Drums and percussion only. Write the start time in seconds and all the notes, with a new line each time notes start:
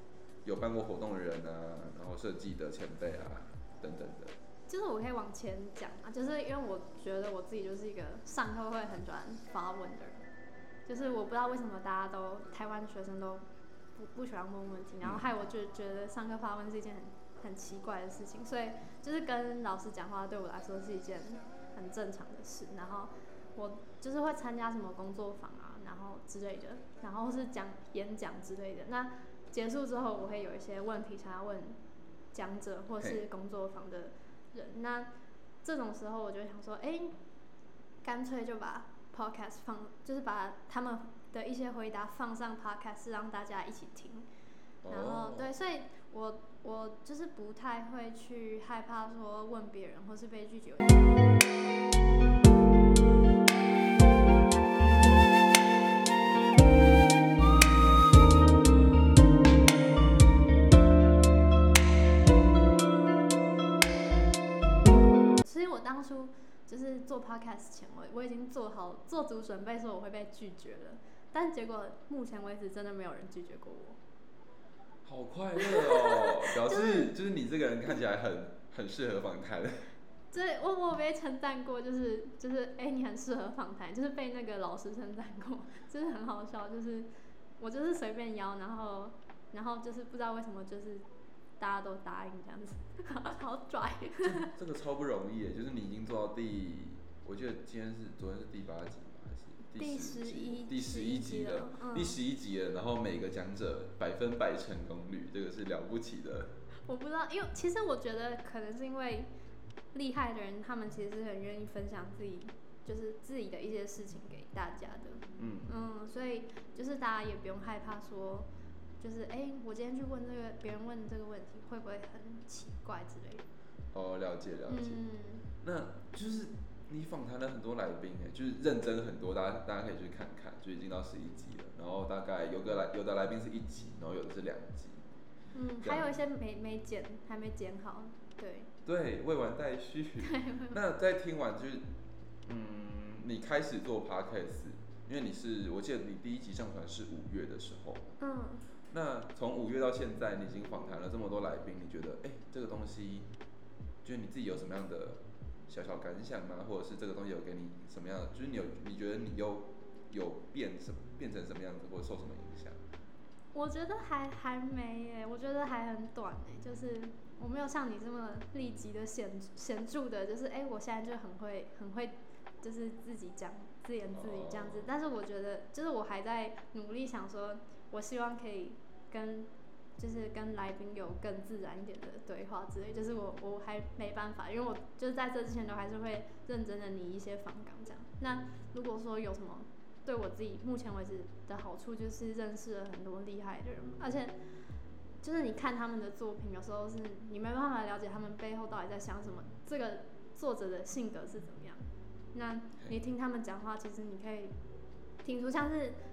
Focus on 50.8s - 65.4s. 50.89 kick, closed hi-hat
51.41 finger snap, closed hi-hat
51.93 closed hi-hat
52.45 kick, closed hi-hat
52.96 closed hi-hat
53.48 finger snap, closed hi-hat
54.00 kick, closed hi-hat
54.52 closed hi-hat
55.03 closed hi-hat
55.55 finger snap, closed hi-hat
56.06 closed hi-hat
56.58 kick, closed hi-hat
57.10 closed hi-hat
57.62 finger snap, closed hi-hat
58.13 kick, closed hi-hat
58.31 closed hi-hat
58.48 closed hi-hat
58.65 closed hi-hat
59.17 kick, closed hi-hat
59.45 cross-stick
59.68 finger snap, closed hi-hat
60.20 kick, closed hi-hat
60.72 kick, closed hi-hat
61.24 closed hi-hat
61.75 finger snap, closed hi-hat
62.27 kick, closed hi-hat
62.79 closed hi-hat
63.31 closed hi-hat
63.82 finger snap, closed hi-hat
64.34 closed hi-hat
64.86 kick, closed hi-hat
65.38 closed hi-hat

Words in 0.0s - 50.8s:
有办过活动的人啊，然后设计的前辈啊等等的。就是我可以往前讲啊，就是因为我觉得我自己就是一个上课会很喜欢发问的人，就是我不知道为什么大家都台湾学生都不不喜欢问问题，然后害我就觉得上课发问是一件很很奇怪的事情，所以就是跟老师讲话对我来说是一件很正常的事，然后我就是会参加什么工作坊啊，然后之类的，然后是讲演讲之类的。那结束之后，我会有一些问题想要问讲者或是工作坊的人。那这种时候，我就想说，哎、干脆就把 podcast 放，就是把他们 的一些回答放上 podcast，让大家一起听。然后哦对，所以我我就是不太会去害怕说问别人或是被拒绝。